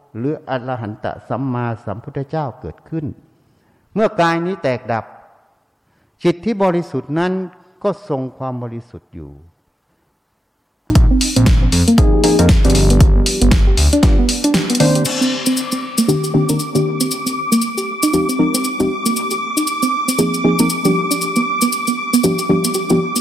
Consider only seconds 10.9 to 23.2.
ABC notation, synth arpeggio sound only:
X:1
M:4/4
L:1/16
Q:"Swing 16ths" 1/4=117
K:Cm
V:1 name="Synth arpeggio sound"
z C z C z C z B, z G z E z C z =B, | z =B, z B, z G z D z B, z D G B, B, G | z C z C z C z B, z G z E z C z C | z C z B, z G z E z C z C z C z B, |
z G z E z C z C z C z B, z G z D | z =B, z B, z B, z B, z G G, B, G B, z B, |]